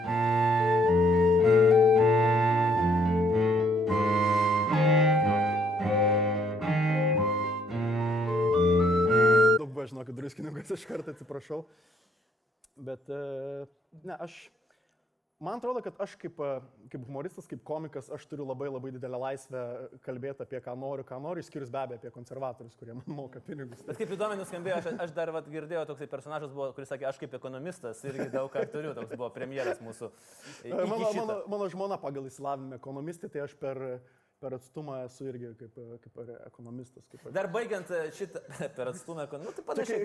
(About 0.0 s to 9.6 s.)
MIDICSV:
0, 0, Header, 1, 4, 480
1, 0, Start_track
1, 0, Tempo, 546946
1, 40, Time_signature, 7, 3, 24, 8
1, 8406, End_track
2, 0, Start_track
2, 0, Title_t, "Flute"
2, 0, Program_c, 0, 73
2, 51, Note_on_c, 0, 81, 92
2, 773, Note_on_c, 0, 82, 99
2, 786, Note_off_c, 0, 81, 0
2, 1248, Note_off_c, 0, 82, 0
2, 1252, Note_on_c, 0, 77, 88
2, 1499, Note_on_c, 0, 79, 92
2, 1512, Note_off_c, 0, 77, 0
2, 1737, Note_on_c, 0, 81, 96
2, 1750, Note_off_c, 0, 79, 0
2, 3171, Note_off_c, 0, 81, 0
2, 3413, Note_on_c, 0, 84, 116
2, 4151, Note_on_c, 0, 80, 92
2, 4164, Note_off_c, 0, 84, 0
2, 4396, Note_on_c, 0, 79, 89
2, 4409, Note_off_c, 0, 80, 0
2, 5100, Note_off_c, 0, 79, 0
2, 5113, Note_on_c, 0, 79, 81
2, 5546, Note_off_c, 0, 79, 0
2, 5816, Note_on_c, 0, 80, 76
2, 6296, Note_on_c, 0, 84, 87
2, 6309, Note_off_c, 0, 80, 0
2, 6650, Note_off_c, 0, 84, 0
2, 7010, Note_on_c, 0, 82, 64
2, 7230, Note_off_c, 0, 82, 0
2, 7250, Note_on_c, 0, 84, 82
2, 7491, Note_on_c, 0, 86, 91
2, 7505, Note_off_c, 0, 84, 0
2, 7717, Note_on_c, 0, 88, 89
2, 7730, Note_off_c, 0, 86, 0
2, 7960, Note_off_c, 0, 88, 0
2, 7971, Note_on_c, 0, 89, 105
2, 8406, Note_off_c, 0, 89, 0
2, 8406, End_track
3, 0, Start_track
3, 0, Title_t, "Harp"
3, 0, Program_c, 1, 46
3, 0, Note_on_c, 1, 62, 54
3, 0, Note_on_c, 1, 65, 61
3, 0, Note_on_c, 1, 67, 61
3, 33, Note_on_c, 1, 58, 75
3, 511, Note_on_c, 1, 69, 67
3, 564, Note_off_c, 1, 58, 0
3, 749, Note_off_c, 1, 62, 0
3, 752, Note_on_c, 1, 62, 75
3, 988, Note_off_c, 1, 69, 0
3, 991, Note_on_c, 1, 69, 69
3, 1135, Note_off_c, 1, 67, 0
3, 1230, Note_on_c, 1, 57, 81
3, 1469, Note_off_c, 1, 65, 0
3, 1473, Note_on_c, 1, 65, 75
3, 1712, Note_on_c, 1, 58, 78
3, 1765, Note_off_c, 1, 57, 0
3, 1765, Note_off_c, 1, 69, 0
3, 1955, Note_off_c, 1, 65, 0
3, 1959, Note_on_c, 1, 65, 73
3, 2193, Note_off_c, 1, 62, 0
3, 2197, Note_on_c, 1, 62, 69
3, 2433, Note_off_c, 1, 65, 0
3, 2436, Note_on_c, 1, 65, 73
3, 2678, Note_on_c, 1, 57, 79
3, 2731, Note_off_c, 1, 58, 0
3, 3156, Note_on_c, 1, 64, 75
3, 3209, Note_off_c, 1, 65, 0
3, 3396, Note_on_c, 1, 56, 82
3, 3449, Note_off_c, 1, 57, 0
3, 3884, Note_on_c, 1, 67, 73
3, 4123, Note_on_c, 1, 60, 83
3, 4366, Note_on_c, 1, 68, 75
3, 4419, Note_off_c, 1, 67, 0
3, 4596, Note_off_c, 1, 56, 0
3, 4606, Note_on_c, 1, 56, 88
3, 4653, Note_off_c, 1, 62, 0
3, 4848, Note_on_c, 1, 67, 76
3, 4900, Note_off_c, 1, 68, 0
3, 5086, Note_off_c, 1, 60, 0
3, 5089, Note_on_c, 1, 60, 89
3, 5330, Note_off_c, 1, 67, 0
3, 5334, Note_on_c, 1, 67, 70
3, 5448, Note_off_c, 1, 64, 0
3, 5571, Note_on_c, 1, 63, 69
3, 5803, Note_off_c, 1, 67, 0
3, 5806, Note_on_c, 1, 67, 78
3, 6041, Note_off_c, 1, 60, 0
3, 6044, Note_on_c, 1, 60, 72
3, 6523, Note_off_c, 1, 67, 0
3, 6527, Note_on_c, 1, 67, 66
3, 6760, Note_on_c, 1, 58, 81
3, 6808, Note_off_c, 1, 56, 0
3, 7243, Note_on_c, 1, 69, 63
3, 7296, Note_off_c, 1, 58, 0
3, 7482, Note_on_c, 1, 62, 82
3, 7534, Note_off_c, 1, 63, 0
3, 7717, Note_off_c, 1, 69, 0
3, 7721, Note_on_c, 1, 69, 68
3, 7959, Note_on_c, 1, 57, 86
3, 8202, Note_on_c, 1, 65, 69
3, 8406, Note_off_c, 1, 57, 0
3, 8406, Note_off_c, 1, 60, 0
3, 8406, Note_off_c, 1, 62, 0
3, 8406, Note_off_c, 1, 65, 0
3, 8406, Note_off_c, 1, 67, 0
3, 8406, Note_off_c, 1, 69, 0
3, 8406, End_track
4, 0, Start_track
4, 0, Title_t, "Cello"
4, 0, Program_c, 2, 42
4, 35, Note_on_c, 2, 46, 81
4, 674, Note_off_c, 2, 46, 0
4, 750, Note_on_c, 2, 41, 86
4, 1179, Note_off_c, 2, 41, 0
4, 1234, Note_on_c, 2, 46, 83
4, 1450, Note_off_c, 2, 46, 0
4, 1718, Note_on_c, 2, 46, 93
4, 2357, Note_off_c, 2, 46, 0
4, 2438, Note_on_c, 2, 41, 87
4, 2864, Note_off_c, 2, 41, 0
4, 2912, Note_on_c, 2, 45, 83
4, 3129, Note_off_c, 2, 45, 0
4, 3398, Note_on_c, 2, 44, 102
4, 4036, Note_off_c, 2, 44, 0
4, 4116, Note_on_c, 2, 51, 93
4, 4543, Note_off_c, 2, 51, 0
4, 4595, Note_on_c, 2, 44, 83
4, 4811, Note_off_c, 2, 44, 0
4, 5082, Note_on_c, 2, 44, 96
4, 5718, Note_off_c, 2, 44, 0
4, 5807, Note_on_c, 2, 51, 77
4, 6229, Note_off_c, 2, 51, 0
4, 6286, Note_on_c, 2, 44, 70
4, 6497, Note_off_c, 2, 44, 0
4, 6758, Note_on_c, 2, 46, 78
4, 7396, Note_off_c, 2, 46, 0
4, 7477, Note_on_c, 2, 41, 85
4, 7903, Note_off_c, 2, 41, 0
4, 7964, Note_on_c, 2, 46, 84
4, 8176, Note_off_c, 2, 46, 0
4, 8406, End_track
0, 0, End_of_file